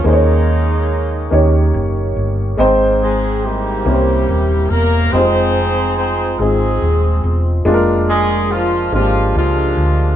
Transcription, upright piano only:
<<
  \new Staff \with { instrumentName = "Upright piano" } { \time 6/8 \key ees \mixolydian \tempo 4. = 47 <bes des' ees' aes' c'' des''>4 r8 <bes des' ees' g' des''>4 r8 | <aes c' ees' c'' g''>4 r8 <bes des' e' g' bes' c''>4 r8 | <g aes c' ees' f' c''>4 r8 <aes c' ees' f' aes'>4 r8 | <aes bes d' f' aes' bes'>4 r8 <aes bes d' f' g'>4 r8 | }
  \new Staff \with { instrumentName = "Upright piano" } { \clef bass \time 6/8 \key ees \mixolydian ees4. ees4. | aes,4. c4. | r2. | r2. | }
>>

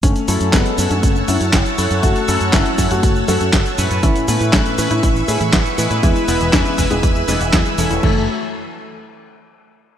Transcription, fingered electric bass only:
\new Staff \with { instrumentName = "Fingered electric bass" } { \clef bass \time 4/4 \key fis \minor \tempo 4 = 120 fis,,16 r16 fis,16 fis,16 fis,,16 r16 fis,16 fis,16 fis,,16 r16 fis,16 fis,16 fis,,16 r16 fis,16 fis,16 | fis,,16 r16 fis,16 fis,16 fis,,16 r16 fis,16 fis,16 fis,,16 r16 fis,16 fis,16 fis,,16 r16 fis,16 fis,16 | a,,16 r16 a,16 a,16 a,,16 r16 a,16 a,16 a,,16 r16 a,16 a,16 a,,16 r16 a,16 a,16 | e,16 r16 e,,16 e,,16 e,16 r16 e,,16 e,,16 e,16 r16 e,,16 e,,16 e,16 r16 e,,16 e,,16 |
fis,,8 r2. r8 | }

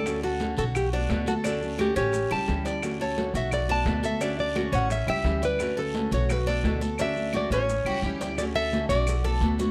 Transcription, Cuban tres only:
\new Staff \with { instrumentName = "Cuban tres" } { \time 4/4 \key d \major \tempo 4 = 173 d''8 a'4 fis'4 d'4 a'8 | d'4 fis'8 cis'4 g'4 d''8~ | d''8 a'4 fis'4 d'4 a'8 | d'4 fis'8 cis'4 g'4 d''8~ |
d''8 a'4 fis'4 d'4 a'8 | d'4 fis'8 cis'4 g'4 d''8 | r8 a'4 fis'4 a'4 fis'8 | }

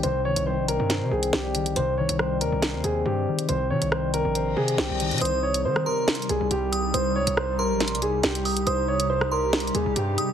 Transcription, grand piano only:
\new Staff \with { instrumentName = "Grand piano" } { \time 4/4 \key c \phrygian \tempo 4 = 139 c''8 des''8 c''8 bes'4 aes'8 g'4 | c''8 des''8 c''8 bes'4 aes'8 g'4 | c''8 des''8 c''8 bes'4 aes'8 g'4 | c''8 des''8 c''8 bes'4 aes'8 g'4 |
c''8 des''8 c''8 bes'4 aes'8 g'4 | c''8 des''8 c''8 bes'4 aes'8 g'4 | }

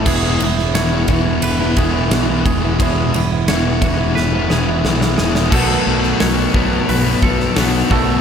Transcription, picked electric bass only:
\new Staff \with { instrumentName = "Picked electric bass" } { \clef bass \time 4/4 \key b \mixolydian \tempo 4 = 88 e,,8 e,,8 e,,8 e,,8 e,,8 e,,8 b,,8 e,,8 | e,,8 e,,8 e,,8 e,,8 e,,8 e,,8 b,,8 e,,8 | b,,8 b,,8 b,,8 b,,8 b,,8 b,,8 b,,8 b,,8 | }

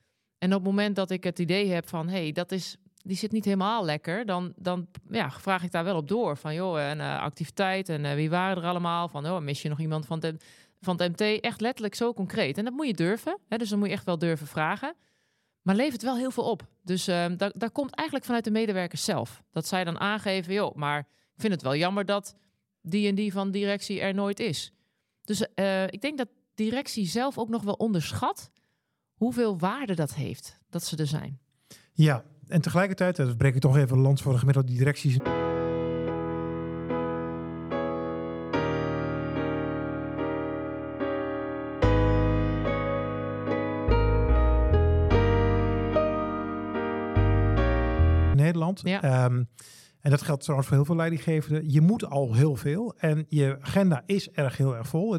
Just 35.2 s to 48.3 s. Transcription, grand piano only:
<<
  \new Staff \with { instrumentName = "Grand piano" } { \time 4/4 \key gis \minor \tempo 4 = 73 <b e' gis' b'>4 <b e' gis' b'>4 <b e' gis' b'>4 <b e' gis' cis''>4 | <cis' dis' g' ais'>4 <cis' dis' g' ais'>4 <cis' dis' g' ais'>4 <cis' dis' g' cis''>4 | <b dis' gis' b'>4 <b dis' gis' cis''>4 <b dis' gis' cis''>8 <b dis' gis' dis''>8 <b dis' gis' ais' dis''>4 | <ais dis' g' ais'>4 <ais dis' g' ais'>4 <ais dis' g' ais'>8 <ais dis' g' ais'>8 <ais dis' g' cis''>4 | }
  \new Staff \with { instrumentName = "Grand piano" } { \clef bass \time 4/4 \key gis \minor <e, b,>1 | <dis, ais,>1 | <gis, dis>4. r2 r8 | <g, g>4. r2 r8 | }
>>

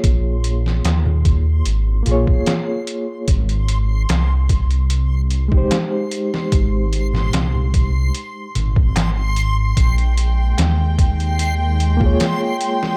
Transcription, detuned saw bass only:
\new Staff \with { instrumentName = "Detuned saw bass" } { \clef bass \time 4/4 \key bes \dorian \tempo 4 = 74 bes,,4 ees,4 aes,,8 bes,,8 r4 | aes,,4 c,2 r4 | aes,,4 c,4 r8 aes,,4. | bes,,4 ees,2 r4 | }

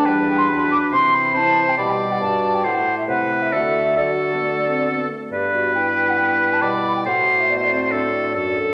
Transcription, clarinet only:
\new Staff \with { instrumentName = "Clarinet" } { \time 4/4 \key g \major \tempo 4 = 138 d'4 d'4 c'4 e'4 | g'4 fis'4 e'2 | fis'4 fis'2~ fis'8 r8 | g'8 fis'8 e'2. |
fis'2. fis'8 a'8 | }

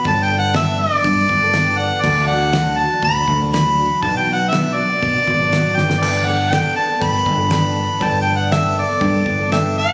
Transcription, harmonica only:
\new Staff \with { instrumentName = "Harmonica" } { \time 4/4 \key g \lydian \tempo 4 = 120 \tuplet 3/2 { a''8 g''8 fis''8 } e''8 d''2 fis''8 | d''8 fis''4 a''8 b''4 b''4 | \tuplet 3/2 { a''8 g''8 fis''8 } e''8 d''2 g''8 | d''8 fis''8 g''8 a''8 b''4 b''4 |
\tuplet 3/2 { a''8 g''8 fis''8 } e''8 d''4. e''8 fis''8 | }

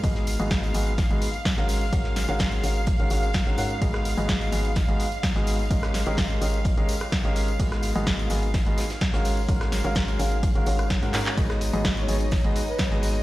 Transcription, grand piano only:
\new Staff \with { instrumentName = "Grand piano" } { \time 4/4 \key gis \dorian \tempo 4 = 127 <gis, b fis' gis' dis''>8. <gis, b fis' gis' dis''>8. <gis, b fis' gis' dis''>16 r8 <gis, b fis' gis' dis''>16 r8. <gis cis' fis' ais' eis''>8 r16 | <gis cis' fis' ais' eis''>8. <gis cis' fis' ais' eis''>8. <gis cis' fis' ais' eis''>16 r8 <gis cis' fis' ais' eis''>16 <gis cis' fis' ais' eis''>16 r8 <gis cis' fis' ais' fis''>16 <cis' fis' ais' fis''>16 r16 | <gis, b fis' gis' dis''>8. <gis, b fis' gis' dis''>8. <gis, b fis' gis' dis''>16 r8 <gis, b fis' gis' dis''>16 r8. <gis, b fis' gis' dis''>8 r16 | <gis cis' g' ais' dis''>8. <gis cis' g' ais' dis''>8. <gis cis' g' ais' dis''>16 r8 <gis cis' g' ais' dis''>16 r8. <gis cis' g' ais' dis''>8 r16 |
<gis, b fis' gis' dis''>8. <gis, b fis' gis' dis''>8. <gis, b fis' gis' dis''>16 r8 <gis, b fis' gis' dis''>16 r8. <gis cis' fis' ais' eis''>8 r16 | <gis cis' fis' ais' eis''>8. <gis cis' fis' ais' eis''>8. <gis cis' fis' ais' eis''>16 r8 <gis cis' fis' ais' eis''>16 <gis cis' fis' ais' eis''>16 r8 <gis cis' fis' ais' fis''>16 <cis' fis' ais' fis''>16 r16 | <gis, b fis' gis' dis''>8. <gis, b fis' gis' dis''>8. <gis, b fis' gis' dis''>16 r8 <gis, b fis' gis' dis''>16 r8. <gis, b fis' gis' dis''>8 r16 | }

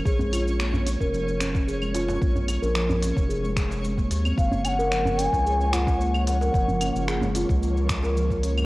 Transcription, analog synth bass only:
\new Staff \with { instrumentName = "Analog synth bass" } { \clef bass \time 4/4 \key bes \minor \tempo 4 = 111 bes,,4.~ bes,,16 f,,2~ f,,16 | bes,,8. bes,,4 f,,4.~ f,,16 ees,8 | ges,,4.~ ges,,16 des,2~ des,16 | ges,,8. ges,,4 des,2~ des,16 | }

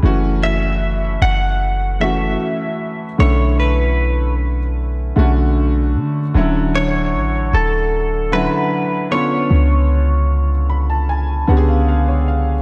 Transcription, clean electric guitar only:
\new Staff \with { instrumentName = "Clean electric guitar" } { \time 4/4 \key fis \minor \tempo 4 = 76 r8 e''4 fis''4 e''4. | cis''8 b'4 r2 r8 | r8 cis''4 a'4 b'4 cis''8~ | cis''2. r4 | }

